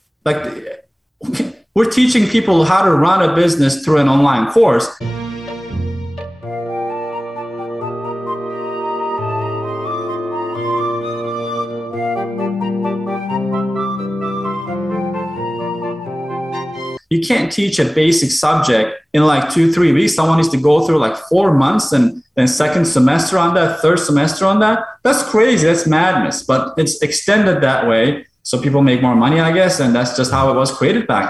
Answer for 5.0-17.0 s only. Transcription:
Already playing: harp A#2 F3 A#3 D4 F4
5.01 double bass section A#1, cello section A#2, viola section A#3, violin section A#4
5.49 violin section A#4 D5
5.73 double bass section F1, cello section F2
6.19 violin section A#4 D5
6.42 harp A#2, bassoon A#2, clarinet A#4, cor anglais D5, flute section F5
6.66 harp A#3, flute section G5
6.90 harp D4, flute section A5
7.12 harp F4, flute section A#5
7.35 harp D4, flute section A5
7.58 harp A#3, flute section G5
7.80 harp A#2, clarinet G4, cor anglais D#5, flute section A5
8.04 harp A#3, flute section A#5
8.27 harp D#4, flute section C6
8.50 harp G4, flute section A#5
8.73 harp D#4
8.95 harp A#3
9.18 harp A2, bassoon A2, flute section A5
9.40 harp C4, flute section A#5
9.63 harp D#4, flute section C6
9.85 clarinet F4, harp F4, flute section D6
10.08 harp D#4, flute section C6
10.32 harp C4, flute section A#5
10.54 harp A#2, bassoon A#2, cor anglais D5, flute section C6
10.78 harp A#3, flute section D6
11.01 harp D4, flute section D#6
11.24 harp F4, flute section D6
11.47 harp D4
11.70 harp A#3
11.93 bassoon A#2, harp A#2, flute section F5
12.15 harp G3, clarinet G4, cor anglais D5, flute section G5
12.38 harp D4, clarinet G4, cor anglais D5, flute section A5
12.61 bassoon A#2, harp G4, flute section A#5
12.83 harp D4, clarinet G4, cor anglais D5, flute section A5
13.07 harp G3, clarinet G4, cor anglais D5, flute section G5
13.30 harp C3, bassoon C3, flute section A#5
13.52 harp G3, clarinet G4, cor anglais E5, flute section C6
13.75 harp E4, clarinet G4, cor anglais E5, flute section D6
13.98 bassoon G2, harp G4, flute section E6
14.21 harp E4, clarinet G4, cor anglais E5, flute section D6
14.43 harp G3, clarinet G4, cor anglais E5, flute section C6
14.67 harp F2, bassoon F3, flute section F5
14.89 harp F3, clarinet A4, cor anglais C5, flute section G5
15.13 harp F4 A4, clarinet A4, cor anglais C5, flute section A5
15.36 harp A#2, bassoon A#2, flute section A#5
15.59 harp F3, clarinet F4, cor anglais D5
15.82 harp F4 D5, clarinet F4, cor anglais D5, flute section A5
15.99 flute section A5
16.06 harp C3, bassoon C3, flute section G5
16.29 harp F3, clarinet F4, cor anglais C5
16.52 harp F4 C5, clarinet F4, cor anglais C5, violin section A#5
16.75 harp C3, bassoon C3, violin section C6

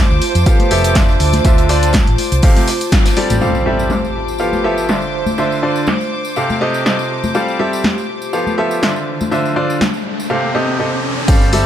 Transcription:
Already playing: ambient pad F4 C5 A5, string section C5 D6
0.10 fingered electric bass D2, tambourine
0.21 open hi-hat, tambourine
0.35 fingered electric bass F2, closed hi-hat, tambourine
0.46 grand piano F3 B3 G4 A4 F5, kick, closed hi-hat, tambourine
0.59 closed hi-hat, tambourine, high conga
0.71 fingered electric bass F1, grand piano F3 B3 G4 A4 E5, open hi-hat, tambourine
0.84 closed hi-hat, tambourine
0.95 grand piano D3 D4 F4 C5 E5, kick, snare, closed hi-hat, tambourine
1.09 snare, tambourine
1.20 fingered electric bass D2, open hi-hat, tambourine
1.33 snare, closed hi-hat, tambourine, high conga
1.44 fingered electric bass D2, grand piano D3 D4 F4 C5 E5, kick, closed hi-hat, tambourine
1.58 closed hi-hat, tambourine
1.69 grand piano D3 D4 F4 C5 D5, snare, open hi-hat, tambourine
1.83 closed hi-hat, tambourine
1.93 kick, snare, closed hi-hat, tambourine, high conga
2.07 fingered electric bass A1, closed hi-hat, tambourine
2.18 open hi-hat, tambourine
2.32 fingered electric bass C2, closed hi-hat, tambourine
2.42 grand piano C3 C4 G4 A4 F5, kick, closed hi-hat, open hi-hat, tambourine
2.56 snare, closed hi-hat, tambourine, high conga
2.68 snare, open hi-hat, tambourine
2.81 closed hi-hat, tambourine
2.92 kick, snare, closed hi-hat, tambourine
3.06 snare, closed hi-hat, tambourine
3.17 grand piano G3 C4 G4 A4 D5, open hi-hat
3.30 fingered electric bass A1, closed hi-hat, tambourine, high conga
3.41 grand piano G3 C4 G4 A4 F5, ambient pad G4, string section C5 D6, tambourine, impact
3.55 tambourine
3.66 grand piano G3 C4 G4 A4 E5
3.79 tambourine
3.90 snare, tambourine, high conga
4.05 tambourine
4.28 tambourine
4.38 grand piano F3 B3 F4 G4 A4 F5, tambourine
4.53 tambourine, high conga
4.64 grand piano F3 B3 F4 G4 A4 E5
4.78 tambourine
4.89 grand piano D3 D4 F4 C5 E5, snare, tambourine
5.02 tambourine
5.14 ambient pad D4
5.26 tambourine, high conga
5.38 grand piano D3 D4 F4 C5 E5, tambourine
5.52 tambourine
5.63 grand piano D3 D4 F4 C5 D5
5.76 tambourine
5.87 snare, tambourine, high conga
6.01 tambourine
6.25 tambourine
6.36 grand piano C3 C4 G4 A4 F5, tambourine
6.50 tambourine, high conga
6.61 grand piano C3 C4 G4 A4 D#5
6.74 tambourine
6.86 grand piano C3 C4 G4 A4 D#5, snare, tambourine
6.99 tambourine
7.24 tambourine, high conga
7.35 grand piano G3 C4 G4 A4 F5, ambient pad G4, tambourine, riser
7.48 tambourine
7.59 grand piano G3 C4 G4 A4 E5
7.73 tambourine
7.84 snare, tambourine, high conga
7.98 tambourine
8.22 tambourine
8.33 grand piano F3 B3 F4 G4 A4 F5, tambourine
8.47 tambourine, high conga
8.58 grand piano F3 B3 F4 G4 A4 E5
8.71 tambourine
8.82 grand piano D3 D4 F4 C5 E5, snare, tambourine
8.96 tambourine
9.07 ambient pad D4
9.21 tambourine, high conga
9.31 grand piano D3 D4 F4 C5 E5, tambourine
9.45 tambourine
9.56 grand piano D3 D4 F4 C5 D5
9.70 tambourine
9.81 snare, tambourine, high conga
9.94 tambourine
10.20 tambourine
10.30 grand piano C3 C4 G4 A4 F5
10.55 grand piano C3 C4 G4 A4 D#5
10.79 grand piano C3 C4 G4 A4 D#5
11.28 fingered electric bass G1, grand piano G3 C4 G4 A4 F5, string section A4 A5, kick, closed hi-hat, crash, tambourine
11.42 tambourine
11.53 grand piano G3 C4 G4 A4 E5, open hi-hat, tambourine

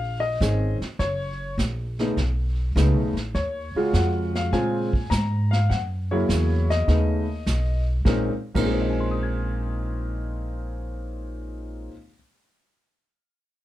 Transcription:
Already playing: upright bass A#1, grand piano F5
0.20 grand piano D#5
0.41 upright bass G#1, grand piano D#3 C4 C#4 G#4, kick, snare, hi-hat pedal
0.81 muted upright bass stroke, snare
0.99 upright bass F#1, grand piano C#5, brush sweep, kick, snare
1.58 upright bass A#1, kick, snare, hi-hat pedal
1.99 grand piano C#3 A3 B3 D#4, snare
2.17 upright bass B1, brush sweep, kick, snare
2.76 upright bass C#2, grand piano C#3 A3 B3 D#4, kick, snare, hi-hat pedal
2.93 upright bass B1
3.13 upright bass A1, snare
3.35 upright bass D#2, grand piano C#5, brush sweep, kick, snare
3.75 grand piano C#3 G#3 F4 F#4, muted upright bass stroke
3.93 upright bass F2, grand piano F#5, kick, snare, hi-hat pedal
4.35 grand piano F5, snare
4.52 upright bass A#2, grand piano C#3 G#3 C4 F4 G#5, brush sweep, kick, snare
4.93 kick
5.10 upright bass G#2, grand piano A#5, kick, snare, hi-hat pedal
5.51 grand piano F5, snare
5.70 upright bass F#2, grand piano F#5, brush sweep, kick, snare
6.11 grand piano C#3 F#3 A#3 E4 C#5
6.29 upright bass E2, kick, snare, hi-hat pedal
6.70 grand piano D#5, snare
6.88 upright bass D#2, grand piano C#3 A3 B3 D#4, brush sweep, kick, snare
7.46 upright bass B1, kick, snare, hi-hat pedal
8.05 upright bass A#1, grand piano A#2 G#3 C4 C#4 D#4 A#4, kick, snare
8.55 upright bass A#1, grand piano A#2 G#3 C4 C#4 D#4 A#4, kick, crash
8.65 grand piano G#4
8.73 grand piano C5
8.81 grand piano D#5
8.90 grand piano G#5
9.00 grand piano C6
9.11 grand piano D#6
9.23 grand piano G#6

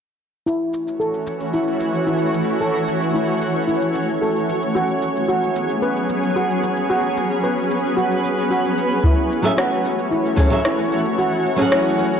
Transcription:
0.46 ambient pad E3 A3 C#4 F#4 C#5, steel pan E4, shaker
0.74 shaker
0.88 shaker
1.00 steel pan A4, shaker
1.14 shaker
1.27 shaker
1.40 shaker
1.54 steel pan E4, shaker
1.68 shaker
1.80 shaker
1.94 shaker
2.07 steel pan E4, shaker
2.21 shaker
2.34 shaker
2.48 shaker
2.61 steel pan A4, shaker
2.88 shaker
3.02 shaker
3.14 steel pan E4, shaker
3.29 shaker
3.42 shaker
3.55 shaker
3.68 steel pan E4, shaker
3.82 shaker
3.95 shaker
4.09 shaker
4.22 steel pan A4, shaker
4.36 shaker
4.49 shaker
4.63 shaker
4.74 ambient pad F#3 B3 G#4, steel pan F#4, shaker
5.02 shaker
5.16 shaker
5.29 steel pan F#4, shaker
5.43 shaker
5.56 shaker
5.69 shaker
5.82 steel pan B4, shaker
5.96 shaker
6.09 shaker
6.23 shaker
6.36 steel pan F#4, shaker
6.50 shaker
6.63 shaker
6.76 shaker
6.90 steel pan F#4, ambient pad B4, shaker
7.17 shaker
7.31 shaker
7.43 steel pan B4, shaker
7.57 shaker
7.71 shaker
7.84 shaker
7.97 steel pan F#4, shaker
8.12 shaker
8.25 shaker
8.38 shaker
8.51 steel pan F#4, shaker
8.65 shaker
8.78 shaker
8.92 shaker
9.04 ambient pad E3 A3 F#4 C#5, steel pan E4, kick, shaker
9.32 shaker
9.42 nylon-string guitar F#3 C#4 G#4 A4 E5, shaker
9.58 steel pan F#4, cross-stick, shaker
9.72 shaker
9.85 shaker
9.99 shaker
10.11 steel pan E4, shaker
10.26 shaker
10.36 nylon-string guitar F#3 C#4 G#4 A4 C#5, kick, shaker
10.50 nylon-string guitar F#3 C#4 G#4 A4 E5, shaker
10.65 steel pan E4, cross-stick, shaker
10.79 shaker
10.92 shaker
11.05 shaker
11.19 steel pan F#4, shaker
11.46 shaker
11.56 nylon-string guitar F#3 C#4 G#4, shaker
11.60 nylon-string guitar A4 F#5
11.72 steel pan E4, cross-stick, shaker
11.86 shaker
11.99 shaker
12.13 shaker

